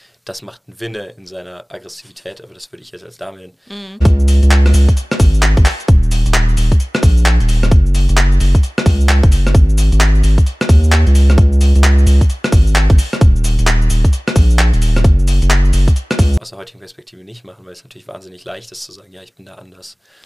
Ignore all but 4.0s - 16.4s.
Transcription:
4.05 sub bass C#2, kick, closed hi-hat, shaker
4.20 shaker
4.28 open hi-hat, shaker
4.43 sub bass C#2, closed hi-hat, shaker
4.51 clap, shaker
4.66 cross-stick, open hi-hat, shaker
4.74 sub bass C#2, open hi-hat, shaker
4.89 kick, closed hi-hat, shaker
4.97 closed hi-hat, shaker
5.11 cross-stick, closed hi-hat, shaker
5.20 sub bass G#1, kick, open hi-hat, shaker
5.34 shaker
5.43 clap, shaker
5.57 sub bass G#1, kick, closed hi-hat, shaker
5.66 clap, open hi-hat, shaker
5.80 closed hi-hat, shaker
5.88 sub bass D#1, kick, closed hi-hat, shaker
6.03 shaker
6.11 open hi-hat, shaker
6.26 sub bass D#1, closed hi-hat, shaker
6.34 clap, shaker
6.49 shaker
6.57 sub bass D#1, open hi-hat, shaker
6.72 kick, closed hi-hat, shaker
6.80 closed hi-hat, shaker
6.95 cross-stick, closed hi-hat, shaker
7.03 sub bass A#1, kick, open hi-hat, shaker
7.18 shaker
7.26 clap, shaker
7.40 sub bass D#1, closed hi-hat, shaker
7.49 open hi-hat, shaker
7.63 cross-stick, closed hi-hat, shaker
7.71 sub bass F#1, kick, closed hi-hat, shaker
7.86 shaker
7.95 open hi-hat, shaker
8.09 sub bass F#1, closed hi-hat, shaker
8.17 clap, shaker
8.32 shaker
8.40 sub bass F#1, open hi-hat, shaker
8.55 kick, closed hi-hat, shaker
8.63 closed hi-hat, shaker
8.78 cross-stick, closed hi-hat, shaker
8.86 sub bass C#2, kick, open hi-hat, shaker
9.01 shaker
9.09 clap, shaker
9.23 sub bass F#1, kick, closed hi-hat, shaker
9.32 open hi-hat, shaker
9.47 cross-stick, closed hi-hat, shaker
9.55 sub bass G#1, kick, closed hi-hat, shaker
9.70 shaker
9.78 open hi-hat, shaker
9.92 sub bass G#1, closed hi-hat, shaker
10.01 clap, shaker
10.15 shaker
10.23 sub bass G#1, open hi-hat, shaker
10.38 kick, closed hi-hat, shaker
10.46 closed hi-hat, shaker
10.61 cross-stick, closed hi-hat, shaker
10.69 sub bass D#2, kick, open hi-hat, shaker
10.84 shaker
10.92 clap, shaker
11.07 sub bass C#2, closed hi-hat, shaker
11.15 open hi-hat, shaker
11.30 cross-stick, closed hi-hat, shaker
11.38 sub bass C#2, kick, closed hi-hat, shaker
11.53 shaker
11.61 open hi-hat, shaker
11.75 sub bass C#2, closed hi-hat, shaker
11.84 clap, shaker
11.98 shaker
12.07 sub bass C#2, open hi-hat, shaker
12.21 kick, closed hi-hat, shaker
12.30 closed hi-hat, shaker
12.44 cross-stick, closed hi-hat, shaker
12.52 sub bass G#1, kick, open hi-hat, shaker
12.67 shaker
12.76 clap, shaker
12.90 sub bass G#1, kick, closed hi-hat, shaker
12.98 open hi-hat, shaker
13.13 cross-stick, closed hi-hat, shaker
13.21 sub bass D#1, kick, closed hi-hat, shaker
13.36 shaker
13.44 open hi-hat, shaker
13.59 sub bass D#1, closed hi-hat, shaker
13.67 clap, shaker
13.82 shaker
13.90 sub bass D#1, open hi-hat, shaker
14.05 kick, closed hi-hat, shaker
14.13 closed hi-hat, shaker
14.28 cross-stick, closed hi-hat, shaker
14.36 sub bass A#1, kick, open hi-hat, shaker
14.51 shaker
14.59 clap, shaker
14.73 sub bass D#1, closed hi-hat, shaker
14.82 open hi-hat, shaker
14.96 cross-stick, closed hi-hat, shaker
15.04 sub bass F#1, kick, closed hi-hat, shaker
15.19 shaker
15.28 open hi-hat, shaker
15.42 sub bass F#1, closed hi-hat, shaker
15.50 clap, shaker
15.65 shaker
15.73 sub bass F#1, open hi-hat, shaker
15.88 kick, closed hi-hat, shaker
15.96 closed hi-hat, shaker
16.11 cross-stick, closed hi-hat, shaker
16.19 sub bass C#2, kick, open hi-hat, shaker
16.34 shaker

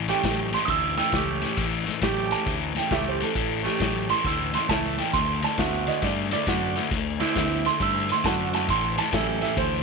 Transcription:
Already playing: fingered electric bass A1
0.07 overdriven electric guitar A2 E3, saxophone section A3 C#4 G4, upright piano G5, snare, ride
0.23 fingered electric bass A1, overdriven electric guitar A2 F#3, kick, snare, ride
0.53 overdriven electric guitar A2 E3, upright piano C6, snare, ride
0.65 fingered electric bass D2, overdriven electric guitar A2 E3, upright piano D#6, kick, ride
0.70 upright piano E6
0.97 overdriven electric guitar A2 E3, upright piano G5 E6, snare, ride
1.12 fingered electric bass C#2, overdriven electric guitar A2 E3, saxophone section A3 C#4 G4, kick, snare, ride
1.42 overdriven electric guitar A2 E3, snare, ride
1.57 fingered electric bass A1, overdriven electric guitar A2 E3, kick, snare, ride
1.86 overdriven electric guitar A2 E3, snare, ride
2.01 fingered electric bass A1, overdriven electric guitar A2 F#3, saxophone section A3 C#4 G4, kick, snare, ride
2.27 overdriven electric guitar A2, upright piano G#5, ride
2.32 overdriven electric guitar E3, upright piano A5, snare
2.46 fingered electric bass D2, overdriven electric guitar A2 E3, kick, ride
2.75 overdriven electric guitar A2 E3, upright piano G5, snare, ride
2.90 fingered electric bass C#2, overdriven electric guitar A2 E3, saxophone section A3 C#4 G4, upright piano E5, kick, snare, ride
3.08 upright piano C5
3.20 overdriven electric guitar A2 E3, upright piano A4, snare, ride
3.35 fingered electric bass A1, overdriven electric guitar A2 E3, kick, ride
3.64 overdriven electric guitar A2 E3, saxophone section A3 C#4 G4, snare, ride
3.80 fingered electric bass A1, overdriven electric guitar A2 F#3, kick, snare, ride
4.09 overdriven electric guitar A2 E3, upright piano C6, snare, ride
4.24 fingered electric bass D2, overdriven electric guitar A2 E3, upright piano E6, kick, snare, ride
4.53 overdriven electric guitar A2 E3, upright piano C6, snare, ride
4.68 fingered electric bass C#2, overdriven electric guitar A2 E3, saxophone section A3 C#4 E4, upright piano A5, kick, snare, ride
4.98 overdriven electric guitar A2 E3, upright piano G5, snare, ride
5.13 fingered electric bass D2, overdriven electric guitar D3 A3, upright piano C6, kick, snare, ride
5.42 overdriven electric guitar D3 A3, upright piano A5, snare, ride
5.57 fingered electric bass D2, overdriven electric guitar D3 B3, saxophone section C4 D4 F#4, upright piano E5, kick, snare, ride
5.87 overdriven electric guitar D3 A3, upright piano D#5, snare, ride
6.02 fingered electric bass G2, overdriven electric guitar D3 A3, upright piano D5, kick, snare, ride
6.31 overdriven electric guitar D3 A3, upright piano D5, snare, ride
6.46 fingered electric bass F#2, overdriven electric guitar D3 A3, saxophone section C4 D4 F#4, kick, snare, ride
6.75 overdriven electric guitar D3 A3, snare, ride
6.91 fingered electric bass D2, overdriven electric guitar D3 A3, kick, snare, ride
7.19 overdriven electric guitar D3 A3, saxophone section C4 D4 E4, snare, ride
7.36 fingered electric bass D2, overdriven electric guitar D3 B3, kick, snare, ride
7.65 overdriven electric guitar D3 A3, upright piano C6, snare, ride
7.80 fingered electric bass G2, overdriven electric guitar D3 A3, upright piano E6, kick, ride
8.09 overdriven electric guitar D3 A3, upright piano C6, snare, ride
8.24 fingered electric bass F#2, overdriven electric guitar D3 A3, saxophone section C4 D4 F#4, upright piano A5, kick, snare, ride
8.54 overdriven electric guitar D3 A3, upright piano A5, snare, ride
8.69 fingered electric bass A1, overdriven electric guitar A2 E3, upright piano C6, kick, snare, ride
8.98 overdriven electric guitar A2 E3, upright piano A5, snare, ride
9.12 fingered electric bass A1, overdriven electric guitar A2 F#3, saxophone section C#4 G4 A4, upright piano E5, kick, snare, ride
9.41 overdriven electric guitar A2 E3, upright piano E5, snare, ride
9.57 fingered electric bass D2, overdriven electric guitar A2 E3, upright piano C5, kick, ride

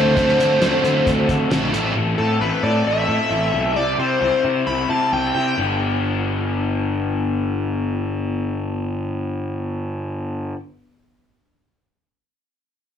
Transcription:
Already playing: picked electric bass D2, overdriven electric guitar D3 F#3 A3 C4 D4 F#4 A4, analog synth lead C5
0.15 picked electric bass D2, overdriven electric guitar D3 F#3 A3 C4 D4 F#4 A4, kick, closed hi-hat
0.29 snare
0.39 picked electric bass D3, overdriven electric guitar C4 D4 A4, closed hi-hat
0.59 picked electric bass D2, overdriven electric guitar D3 F#3 A3 C4 D4 F#4 A4, snare, closed hi-hat
0.83 picked electric bass D3, overdriven electric guitar A3 C4 D4 F#4 A4, closed hi-hat
1.04 picked electric bass D2, overdriven electric guitar F#3 C4 D4 A4, kick, closed hi-hat
1.28 picked electric bass D3, overdriven electric guitar F#3 C4 D4 A4, kick, closed hi-hat
1.50 picked electric bass A#1, overdriven electric guitar D3 F#3 A3 C4 D4 F#4 A4, snare, closed hi-hat
1.72 picked electric bass A1, overdriven electric guitar A2 E3 A3 C4 E4 A4, closed hi-hat
1.95 picked electric bass A1, overdriven electric guitar C4 E4 A4
2.18 picked electric bass A2, overdriven electric guitar E4 A4, analog synth lead A4
2.39 picked electric bass A1, overdriven electric guitar C4 E4 A4, analog synth lead B4
2.63 picked electric bass A2, overdriven electric guitar E4 A4, analog synth lead D5
2.85 picked electric bass A1, overdriven electric guitar C4 E4 A4, analog synth lead E5
3.07 picked electric bass A2, overdriven electric guitar C4 E4 A4
3.29 picked electric bass A1, overdriven electric guitar C4 E4 A4
3.52 picked electric bass B1, overdriven electric guitar E4 A4
3.74 picked electric bass C2, overdriven electric guitar G3 C4 E4, analog synth lead D5
3.98 picked electric bass C3, overdriven electric guitar C4 E4, analog synth lead C5
4.20 picked electric bass C2, overdriven electric guitar G3 C4 E4, analog synth lead C5
4.42 picked electric bass C3, overdriven electric guitar C4 E4
4.66 picked electric bass C2, overdriven electric guitar G3 C4 E4, analog synth lead B5
4.88 picked electric bass C3, overdriven electric guitar G3 C4 E4, analog synth lead A5
5.11 picked electric bass C2, overdriven electric guitar G3 C4 E4, analog synth lead G5
5.34 picked electric bass C3, overdriven electric guitar C4 E4, analog synth lead G5
5.57 picked electric bass G1, overdriven electric guitar B3 D4
5.61 overdriven electric guitar G4

